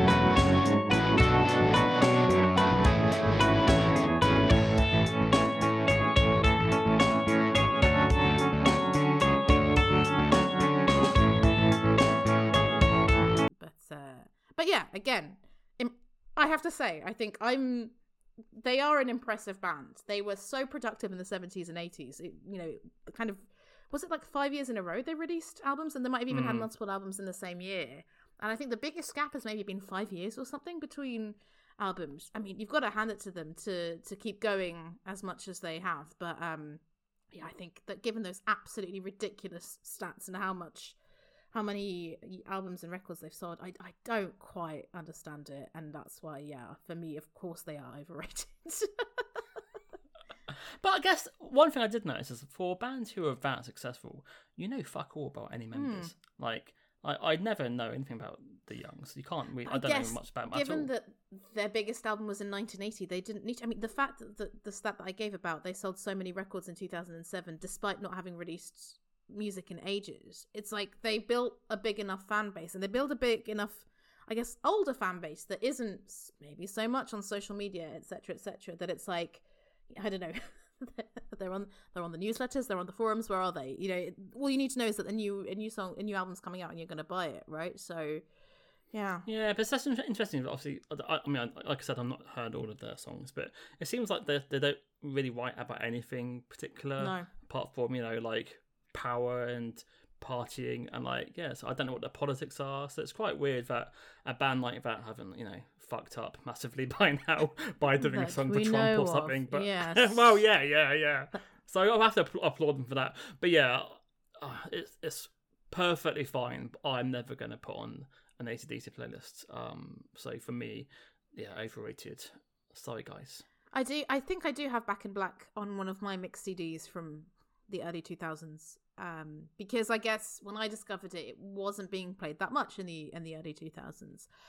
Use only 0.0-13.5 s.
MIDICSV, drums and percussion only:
0, 0, Header, 1, 2, 480
1, 0, Start_track
1, 0, Key_signature, 3, "major"
1, 0, Tempo, 553506
1, 1036, Time_signature, 6, 3, 24, 8
1, 11690, End_track
2, 0, Start_track
2, 0, Title_t, "Drums"
2, 87, Note_on_c, 9, 42, 58
2, 174, Note_off_c, 9, 42, 0
2, 320, Note_on_c, 9, 36, 75
2, 320, Note_on_c, 9, 42, 84
2, 326, Note_on_c, 9, 38, 112
2, 407, Note_off_c, 9, 36, 0
2, 407, Note_off_c, 9, 42, 0
2, 413, Note_off_c, 9, 38, 0
2, 568, Note_on_c, 9, 42, 59
2, 655, Note_off_c, 9, 42, 0
2, 809, Note_on_c, 9, 42, 55
2, 896, Note_off_c, 9, 42, 0
2, 1041, Note_on_c, 9, 36, 106
2, 1052, Note_on_c, 9, 42, 76
2, 1127, Note_off_c, 9, 36, 0
2, 1139, Note_off_c, 9, 42, 0
2, 1289, Note_on_c, 9, 42, 60
2, 1375, Note_off_c, 9, 42, 0
2, 1525, Note_on_c, 9, 42, 55
2, 1611, Note_off_c, 9, 42, 0
2, 1751, Note_on_c, 9, 42, 84
2, 1757, Note_on_c, 9, 38, 115
2, 1837, Note_off_c, 9, 42, 0
2, 1843, Note_off_c, 9, 38, 0
2, 1998, Note_on_c, 9, 42, 60
2, 2084, Note_off_c, 9, 42, 0
2, 2233, Note_on_c, 9, 42, 55
2, 2320, Note_off_c, 9, 42, 0
2, 2467, Note_on_c, 9, 42, 75
2, 2471, Note_on_c, 9, 36, 107
2, 2554, Note_off_c, 9, 42, 0
2, 2557, Note_off_c, 9, 36, 0
2, 2705, Note_on_c, 9, 42, 66
2, 2792, Note_off_c, 9, 42, 0
2, 2954, Note_on_c, 9, 42, 63
2, 3040, Note_off_c, 9, 42, 0
2, 3188, Note_on_c, 9, 42, 90
2, 3190, Note_on_c, 9, 36, 79
2, 3194, Note_on_c, 9, 38, 110
2, 3275, Note_off_c, 9, 42, 0
2, 3277, Note_off_c, 9, 36, 0
2, 3281, Note_off_c, 9, 38, 0
2, 3435, Note_on_c, 9, 42, 68
2, 3522, Note_off_c, 9, 42, 0
2, 3662, Note_on_c, 9, 42, 62
2, 3749, Note_off_c, 9, 42, 0
2, 3901, Note_on_c, 9, 49, 79
2, 3909, Note_on_c, 9, 36, 102
2, 3988, Note_off_c, 9, 49, 0
2, 3996, Note_off_c, 9, 36, 0
2, 4142, Note_on_c, 9, 42, 54
2, 4148, Note_on_c, 9, 36, 72
2, 4229, Note_off_c, 9, 42, 0
2, 4235, Note_off_c, 9, 36, 0
2, 4391, Note_on_c, 9, 42, 56
2, 4477, Note_off_c, 9, 42, 0
2, 4620, Note_on_c, 9, 42, 81
2, 4626, Note_on_c, 9, 38, 107
2, 4707, Note_off_c, 9, 42, 0
2, 4713, Note_off_c, 9, 38, 0
2, 4868, Note_on_c, 9, 42, 55
2, 4954, Note_off_c, 9, 42, 0
2, 5112, Note_on_c, 9, 42, 54
2, 5199, Note_off_c, 9, 42, 0
2, 5349, Note_on_c, 9, 36, 97
2, 5350, Note_on_c, 9, 42, 66
2, 5436, Note_off_c, 9, 36, 0
2, 5437, Note_off_c, 9, 42, 0
2, 5589, Note_on_c, 9, 36, 76
2, 5594, Note_on_c, 9, 42, 56
2, 5675, Note_off_c, 9, 36, 0
2, 5681, Note_off_c, 9, 42, 0
2, 5825, Note_on_c, 9, 42, 54
2, 5912, Note_off_c, 9, 42, 0
2, 6071, Note_on_c, 9, 42, 80
2, 6077, Note_on_c, 9, 38, 109
2, 6158, Note_off_c, 9, 42, 0
2, 6164, Note_off_c, 9, 38, 0
2, 6314, Note_on_c, 9, 42, 58
2, 6401, Note_off_c, 9, 42, 0
2, 6553, Note_on_c, 9, 42, 59
2, 6640, Note_off_c, 9, 42, 0
2, 6785, Note_on_c, 9, 36, 100
2, 6785, Note_on_c, 9, 42, 77
2, 6871, Note_off_c, 9, 36, 0
2, 6872, Note_off_c, 9, 42, 0
2, 7027, Note_on_c, 9, 36, 78
2, 7028, Note_on_c, 9, 42, 65
2, 7114, Note_off_c, 9, 36, 0
2, 7115, Note_off_c, 9, 42, 0
2, 7270, Note_on_c, 9, 42, 60
2, 7357, Note_off_c, 9, 42, 0
2, 7510, Note_on_c, 9, 42, 86
2, 7516, Note_on_c, 9, 38, 103
2, 7596, Note_off_c, 9, 42, 0
2, 7602, Note_off_c, 9, 38, 0
2, 7748, Note_on_c, 9, 42, 66
2, 7835, Note_off_c, 9, 42, 0
2, 7979, Note_on_c, 9, 42, 59
2, 8065, Note_off_c, 9, 42, 0
2, 8225, Note_on_c, 9, 42, 76
2, 8228, Note_on_c, 9, 36, 98
2, 8312, Note_off_c, 9, 42, 0
2, 8314, Note_off_c, 9, 36, 0
2, 8466, Note_on_c, 9, 42, 59
2, 8469, Note_on_c, 9, 36, 77
2, 8553, Note_off_c, 9, 42, 0
2, 8556, Note_off_c, 9, 36, 0
2, 8711, Note_on_c, 9, 42, 58
2, 8798, Note_off_c, 9, 42, 0
2, 8951, Note_on_c, 9, 42, 79
2, 8957, Note_on_c, 9, 38, 103
2, 9037, Note_off_c, 9, 42, 0
2, 9043, Note_off_c, 9, 38, 0
2, 9196, Note_on_c, 9, 42, 58
2, 9282, Note_off_c, 9, 42, 0
2, 9441, Note_on_c, 9, 38, 52
2, 9528, Note_off_c, 9, 38, 0
2, 9567, Note_on_c, 9, 38, 80
2, 9654, Note_off_c, 9, 38, 0
2, 9677, Note_on_c, 9, 36, 98
2, 9682, Note_on_c, 9, 42, 71
2, 9764, Note_off_c, 9, 36, 0
2, 9769, Note_off_c, 9, 42, 0
2, 9915, Note_on_c, 9, 36, 75
2, 9921, Note_on_c, 9, 42, 61
2, 10002, Note_off_c, 9, 36, 0
2, 10007, Note_off_c, 9, 42, 0
2, 10164, Note_on_c, 9, 42, 60
2, 10250, Note_off_c, 9, 42, 0
2, 10406, Note_on_c, 9, 42, 80
2, 10412, Note_on_c, 9, 38, 105
2, 10493, Note_off_c, 9, 42, 0
2, 10499, Note_off_c, 9, 38, 0
2, 10636, Note_on_c, 9, 42, 61
2, 10723, Note_off_c, 9, 42, 0
2, 10873, Note_on_c, 9, 42, 56
2, 10959, Note_off_c, 9, 42, 0
2, 11112, Note_on_c, 9, 36, 100
2, 11112, Note_on_c, 9, 42, 75
2, 11199, Note_off_c, 9, 36, 0
2, 11199, Note_off_c, 9, 42, 0
2, 11347, Note_on_c, 9, 42, 66
2, 11351, Note_on_c, 9, 36, 78
2, 11434, Note_off_c, 9, 42, 0
2, 11437, Note_off_c, 9, 36, 0
2, 11592, Note_on_c, 9, 42, 63
2, 11679, Note_off_c, 9, 42, 0
2, 11690, End_track
0, 0, End_of_file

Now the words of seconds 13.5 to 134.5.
But uh, but yeah, again, I have to say, I think I'm. They are an impressive band. They were so productive in the 70s and 80s. It, you know, kind of was it like five years in a row they released albums? And they might have even had multiple albums in the same year. And i think the biggest gap has maybe been five years or something between albums. I mean you've got to hand it to them to to keep going as much as they have. But um yeah i think that given those absolutely ridiculous stats and how much how many albums and records they've sold i, I don't quite understand it. And that's why yeah for me of course they are overrated But I guess one thing I did notice is for bands who are that successful, you know fuck all about any hmm. members. Like I I never know anything about the Youngs. You can't really. I, I don't guess, know much about them given that their biggest album was in 1980, they didn't need. I mean, the fact that the, the stat that I gave about they sold so many records in 2007, despite not having released music in ages, it's like they built a big enough fan base, and they built a big enough, I guess, older fan base that isn't maybe so much on social media, etc., etc. that it's like, I don't know. they're on they're on the newsletters they're on the forums where are they you know all you need to know is that a new a new song a new album's coming out and you're going to buy it right so yeah Yeah, but that's in- interesting. Obviously, I, I mean, like I said, I've not heard all of their songs, but it seems like they they don't really write about anything particular, No. apart from you know like power and partying and like yeah. So I don't know what the politics are. So it's quite weird that a band like that haven't you know fucked up massively by now by doing a song for Trump or of, something. But yes. well, yeah, yeah, yeah. So I'll have to applaud them for that. But yeah, uh, it's it's perfectly fine. But I'm never going to put on an ACDC playlist. Um, so for me, yeah, overrated. Sorry, guys. I do. I think I do have Back in Black on one of my mixed CDs from the early 2000s. Um, because I guess when I discovered it, it wasn't being played that much in the in the early 2000s.